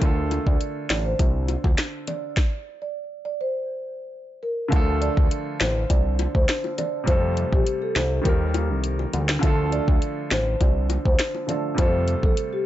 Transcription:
Already playing: grand piano D3
0.00 analog synth bass D2, grand piano A3 F4, kick, closed hi-hat, high bongo
0.05 grand piano A4
0.31 closed hi-hat, high bongo
0.47 analog synth bass D2, marimba D5, kick
0.61 closed hi-hat
0.90 analog synth bass A1, marimba D5, snare, closed hi-hat
1.06 marimba C5
1.19 analog synth bass C2, kick, closed hi-hat, high bongo
1.48 closed hi-hat, high bongo
1.64 analog synth bass D2, kick, high bongo
1.78 snare, closed hi-hat
2.07 marimba D5, closed hi-hat, low bongo
2.37 kick, snare
2.82 marimba D5
3.25 marimba D5
3.41 marimba C5
4.43 marimba A#4
4.68 analog synth bass D2, grand piano D3 F3 A3, kick, closed hi-hat
4.73 grand piano F4 A4, high bongo
5.02 marimba D5, closed hi-hat
5.17 analog synth bass D2, kick
5.31 closed hi-hat
5.60 analog synth bass A1, marimba C5, snare, closed hi-hat, high bongo, low bongo
5.90 analog synth bass C2, marimba D5, kick, closed hi-hat, high bongo
6.19 closed hi-hat, high bongo
6.35 analog synth bass D2, marimba C5, kick
6.48 snare, closed hi-hat
6.64 high bongo
6.78 marimba D5, closed hi-hat, low bongo
7.04 analog synth bass F2, grand piano C3 G3 A3, marimba C5, kick, closed hi-hat
7.08 grand piano F4 A4, high bongo
7.37 closed hi-hat
7.52 analog synth bass A#1, marimba G4, kick
7.67 closed hi-hat
7.82 marimba A4
7.96 analog synth bass C2, marimba C5, snare, closed hi-hat, high bongo, low bongo
8.21 analog synth bass D#2, grand piano D#3 G3 A#3, marimba A#4, kick, closed hi-hat, high bongo
8.27 grand piano G4 A#4
8.54 closed hi-hat, high bongo
8.70 analog synth bass C2
8.84 closed hi-hat
8.99 high bongo
9.13 analog synth bass D2, closed hi-hat, low bongo
9.29 snare
9.39 analog synth bass D2, grand piano D3 F3 A3, kick, closed hi-hat
9.43 grand piano F4 A4, high bongo
9.72 marimba D5, closed hi-hat
9.88 analog synth bass D2, kick
10.02 closed hi-hat
10.31 analog synth bass A1, marimba C5, snare, closed hi-hat, high bongo, low bongo
10.61 analog synth bass C2, marimba D5, kick, closed hi-hat, high bongo
10.90 closed hi-hat, high bongo
11.05 analog synth bass D2, marimba C5, kick
11.19 snare, closed hi-hat
11.35 high bongo
11.47 grand piano D3 F3 A3 F4 A4, marimba D5, closed hi-hat, low bongo
11.74 analog synth bass F2, grand piano C3 G3 A3, marimba C5, kick, closed hi-hat
11.79 grand piano F4 A4, high bongo
12.08 closed hi-hat
12.23 analog synth bass A#1, marimba A4, kick
12.37 closed hi-hat
12.53 marimba G4

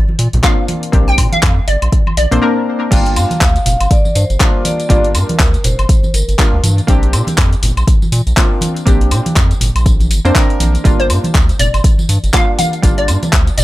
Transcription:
Already playing: synth stab A#3 C4 D4 G4
0.09 high conga
0.19 analog synth bass A#2, open hi-hat
0.33 analog synth bass A#1, closed hi-hat, low conga
0.43 synth stab A#3 C4 D4 F4, synth pluck F5, kick, clap, closed hi-hat
0.68 open hi-hat, high conga
0.83 closed hi-hat
0.92 analog synth bass A#1, synth stab A#3 C4 D4 G4, kick, closed hi-hat
1.08 synth pluck G5
1.18 analog synth bass A#2, kick, open hi-hat, high woodblock
1.32 synth pluck F5, closed hi-hat, high conga
1.43 analog synth bass F2, kick, clap, closed hi-hat
1.68 analog synth bass G1, synth pluck D5, open hi-hat
1.82 analog synth bass A#1, closed hi-hat, high woodblock
1.92 kick, closed hi-hat
2.07 high conga, high woodblock
2.17 analog synth bass A#1, synth pluck D5, open hi-hat
2.31 analog synth bass A#1, synth stab A#3 C4 D4 C5, closed hi-hat, low conga
2.41 synth stab A#3 C4 D4 A#4
2.91 analog synth bass G1, synth stab G3 A#3 D4 F4, vibraphone G5, kick, closed hi-hat, crash, tambourine
3.06 closed hi-hat
3.16 analog synth bass G2, vibraphone F5, open hi-hat, tambourine, high woodblock
3.31 closed hi-hat, tambourine, high conga
3.41 analog synth bass D2, kick, clap, closed hi-hat, tambourine
3.56 closed hi-hat, tambourine
3.66 analog synth bass F1, vibraphone F5, open hi-hat, tambourine, low conga
3.80 analog synth bass G1, closed hi-hat, tambourine, high woodblock
3.91 vibraphone D5, kick, closed hi-hat, tambourine
4.05 tambourine, high conga
4.15 analog synth bass G2, vibraphone C5, open hi-hat, tambourine
4.30 analog synth bass G1, closed hi-hat, tambourine
4.40 synth stab G3 A#3 D4 F4, kick, clap, closed hi-hat, tambourine
4.65 vibraphone D5, open hi-hat, tambourine, high conga
4.80 closed hi-hat, tambourine
4.89 analog synth bass G1, synth stab G3 A#3 D4 F4, vibraphone D5, kick, closed hi-hat, tambourine
5.04 closed hi-hat
5.14 analog synth bass G2, vibraphone A#4, open hi-hat, tambourine, high woodblock
5.29 closed hi-hat, tambourine, high conga
5.39 analog synth bass D2, kick, clap, closed hi-hat, tambourine
5.54 closed hi-hat, tambourine
5.64 analog synth bass F1, vibraphone C5, open hi-hat, tambourine, low conga
5.79 analog synth bass G1, closed hi-hat, tambourine, high woodblock
5.89 kick, closed hi-hat, tambourine
6.03 tambourine, high conga
6.14 analog synth bass G1, vibraphone A#4, open hi-hat, tambourine
6.28 analog synth bass G1, closed hi-hat, tambourine
6.38 synth stab G3 A#3 D4 F4, kick, clap, closed hi-hat, tambourine
6.53 analog synth bass D2
6.63 analog synth bass G2, open hi-hat, tambourine, high conga
6.78 closed hi-hat, tambourine
6.87 analog synth bass A#1, synth stab A#3 C4 D4 G4, kick, closed hi-hat, tambourine
7.03 closed hi-hat
7.13 analog synth bass A#2, open hi-hat, tambourine, high woodblock
7.27 closed hi-hat, tambourine, high conga
7.38 analog synth bass F2, kick, clap, closed hi-hat, tambourine
7.53 closed hi-hat, tambourine
7.63 analog synth bass G1, open hi-hat, tambourine, low conga
7.77 analog synth bass A#1, closed hi-hat, tambourine, high woodblock
7.87 kick, closed hi-hat, tambourine
8.02 tambourine, high conga
8.12 analog synth bass A#2, open hi-hat, tambourine
8.27 analog synth bass A#1, closed hi-hat, tambourine
8.37 synth stab A#3 C4 D4 F4, kick, clap, closed hi-hat, tambourine
8.61 open hi-hat, tambourine, high conga
8.76 closed hi-hat, tambourine
8.86 analog synth bass A#1, synth stab A#3 C4 D4 G4, kick, closed hi-hat, tambourine
9.01 closed hi-hat
9.11 analog synth bass A#2, open hi-hat, tambourine, high woodblock
9.26 closed hi-hat, tambourine, high conga
9.36 analog synth bass F2, kick, clap, closed hi-hat, tambourine
9.51 closed hi-hat, tambourine
9.61 analog synth bass G1, open hi-hat, tambourine, low conga
9.75 analog synth bass A#1, closed hi-hat, tambourine, high woodblock
9.86 kick, closed hi-hat, tambourine
10.00 closed hi-hat, tambourine, high conga
10.10 analog synth bass G1, open hi-hat, tambourine
10.25 analog synth bass F2, synth stab A#3 C4 D4 C5, closed hi-hat, tambourine
10.35 synth stab A#3 C4 D4 A#4, kick, clap, closed hi-hat, tambourine
10.50 closed hi-hat
10.60 analog synth bass A#1, open hi-hat, tambourine, high conga
10.75 closed hi-hat, tambourine
10.84 analog synth bass G1, synth stab G3 A#3 D4 F4, kick, closed hi-hat, tambourine
11.00 synth pluck C5, closed hi-hat
11.10 analog synth bass G2, open hi-hat, tambourine, high woodblock
11.24 closed hi-hat, tambourine, high conga
11.35 analog synth bass D2, kick, clap, closed hi-hat, tambourine
11.49 closed hi-hat, tambourine
11.59 analog synth bass F1, synth pluck D5, open hi-hat, tambourine, low conga
11.74 analog synth bass G1, closed hi-hat, tambourine, high woodblock
11.84 kick, closed hi-hat, tambourine
11.99 tambourine, high conga
12.09 analog synth bass G2, open hi-hat, tambourine
12.24 analog synth bass G1, closed hi-hat, tambourine
12.33 synth stab G3 A#3 D4 F4, synth pluck F5, kick, clap, closed hi-hat, tambourine
12.59 synth pluck F5, open hi-hat, tambourine, high conga
12.73 closed hi-hat, tambourine
12.82 analog synth bass G1, synth stab G3 A#3 D4 F4, kick, closed hi-hat, tambourine
12.98 synth pluck D5, closed hi-hat
13.08 analog synth bass G2, open hi-hat, tambourine, high woodblock
13.23 closed hi-hat, tambourine, high conga
13.33 analog synth bass D2, kick, clap, closed hi-hat, tambourine
13.47 closed hi-hat, tambourine
13.58 analog synth bass F1, synth pluck D5, open hi-hat, tambourine, low conga

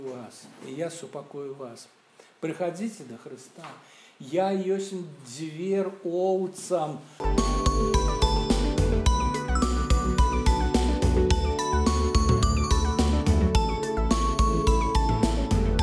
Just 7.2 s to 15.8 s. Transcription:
Already playing: analog synth pad D3 A3 G4 B4, synth bell A5, downlifter
7.24 analog synth bass G1, synth pluck A4
7.38 analog synth bass G1, synth pluck G4, synth bell C#6, snare, closed hi-hat
7.66 analog synth bass G1, synth pluck B3, synth bell C#6, kick, closed hi-hat
7.80 synth pluck A3
7.94 analog synth bass G1, synth pluck G5, synth bell B5, kick, closed hi-hat
8.08 synth pluck D5
8.22 analog synth bass G1, synth pluck B4, synth bell A5, kick, closed hi-hat, cowbell
8.36 synth pluck A4
8.50 analog synth bass G1, synth pluck G4, snare, closed hi-hat
8.64 synth pluck D4
8.78 analog synth bass G1, synth pluck B3, closed hi-hat, mid tom
8.92 synth pluck A3
9.06 analog synth bass B1, analog synth pad D3 B3 F#4, synth bell B5, synth pluck F#6, kick, closed hi-hat
9.20 synth pluck D6
9.34 synth pluck B5, closed hi-hat, cowbell
9.48 analog synth bass B1, synth pluck F#5
9.55 synth bell E6
9.62 analog synth bass B1, synth pluck F#4, synth bell D6, snare, closed hi-hat
9.90 analog synth bass B1, synth pluck B3, synth bell D6, kick, closed hi-hat
10.04 synth pluck F#3
10.18 analog synth bass B1, synth bell B5, synth pluck F#6, kick, closed hi-hat
10.32 synth pluck D6
10.46 analog synth bass B1, synth bell A5, synth pluck B5, kick, closed hi-hat
10.60 synth pluck F#5
10.74 analog synth bass B1, synth pluck F#4, snare, closed hi-hat
10.88 synth pluck D4
11.02 analog synth bass B1, synth pluck B3, closed hi-hat, mid tom, cowbell
11.17 synth pluck F#3
11.30 analog synth bass D2, analog synth pad A3 A4, synth bell A5, synth pluck F#6, kick, closed hi-hat
11.45 synth pluck D6
11.59 synth pluck A5, synth bell B5, closed hi-hat
11.73 analog synth bass D2, synth pluck F#5
11.86 analog synth bass D2, synth pluck F#4, synth bell C#6, snare, closed hi-hat
12.15 analog synth bass D2, synth pluck A3, synth bell C#6, kick, closed hi-hat
12.29 synth pluck F#3, mid tom
12.43 analog synth bass D2, synth bell D6, synth pluck F#6, kick, closed hi-hat
12.57 synth pluck D6
12.64 synth bell C#6
12.70 analog synth bass D2, synth pluck A5, synth bell B5, kick, closed hi-hat, cowbell
12.85 synth pluck F#5
12.99 analog synth bass D2, synth pluck F#4, snare, closed hi-hat
13.13 synth pluck D4
13.26 analog synth bass D2, synth pluck A3, closed hi-hat, mid tom
13.41 synth pluck F#3
13.55 analog synth bass A1, analog synth pad C#3 E4, synth bell A5, synth pluck E6, kick, closed hi-hat
13.69 synth pluck C#6
13.83 synth pluck A5, closed hi-hat, cowbell
13.97 analog synth bass A1, synth pluck E5
14.11 analog synth bass A1, synth pluck E4, synth bell C#6, snare, closed hi-hat
14.39 analog synth bass A1, synth pluck A3, synth bell C#6, kick, closed hi-hat
14.53 synth pluck E3
14.67 analog synth bass A1, synth bell B5, synth pluck E6, kick, closed hi-hat
14.81 synth pluck C#6
14.95 analog synth bass A1, synth pluck A5, synth bell A5, kick, closed hi-hat
15.09 synth pluck E5, mid tom
15.23 analog synth bass A1, synth pluck E4, snare, closed hi-hat
15.37 synth pluck C#4
15.51 analog synth bass G1, analog synth pad D3 G4 B4, synth pluck B3, closed hi-hat, mid tom
15.65 synth pluck A3
15.79 synth pluck G5, synth bell A5, kick, closed hi-hat

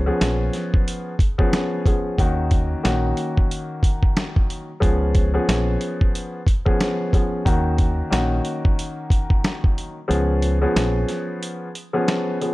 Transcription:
0.06 grand piano F3 B3 C#4 G#4
0.21 fingered electric bass A#1, snare, closed hi-hat
0.53 snare, closed hi-hat
0.74 kick
0.88 closed hi-hat
1.19 kick, closed hi-hat
1.38 grand piano F3 B3 C#4 G#4, kick
1.53 snare, closed hi-hat
1.86 grand piano F3 B3 C#4 G#4, kick, closed hi-hat
2.18 fingered electric bass D#2, grand piano D#3 A#3 C#4 F#4, kick, closed hi-hat
2.51 kick, closed hi-hat
2.83 fingered electric bass A#1, grand piano D#3 A#3 C#4 F#4, snare, closed hi-hat
3.17 closed hi-hat
3.37 kick
3.51 closed hi-hat
3.83 kick, closed hi-hat
4.03 kick
4.17 snare, closed hi-hat
4.36 kick
4.50 closed hi-hat
4.80 fingered electric bass C#2, grand piano F3 B3 C#4 G#4, kick, closed hi-hat
5.15 kick, closed hi-hat
5.34 grand piano F3 B3 C#4 G#4
5.48 fingered electric bass A#1, snare, closed hi-hat
5.81 closed hi-hat
6.01 kick
6.15 closed hi-hat
6.47 kick, closed hi-hat
6.66 grand piano F3 B3 C#4 G#4, kick
6.80 snare, closed hi-hat
7.13 grand piano F3 B3 C#4 G#4, kick, closed hi-hat
7.45 fingered electric bass D#2, grand piano D#3 A#3 C#4 F#4, kick, closed hi-hat
7.78 kick, closed hi-hat
8.10 fingered electric bass A#1, grand piano D#3 A#3 C#4 F#4, snare, closed hi-hat
8.45 closed hi-hat
8.65 kick
8.79 closed hi-hat
9.10 kick, closed hi-hat
9.30 kick
9.44 snare, closed hi-hat
9.64 kick
9.78 closed hi-hat
10.08 fingered electric bass C#2, grand piano F3 B3 C#4 G#4, closed hi-hat
10.42 closed hi-hat
10.61 grand piano F3 B3 C#4 G#4
10.76 fingered electric bass A#1, snare, closed hi-hat
11.09 snare, closed hi-hat
11.43 closed hi-hat
11.75 closed hi-hat
11.93 grand piano F3 B3 C#4 G#4
12.08 snare, closed hi-hat
12.41 grand piano F3 B3 C#4 G#4, closed hi-hat

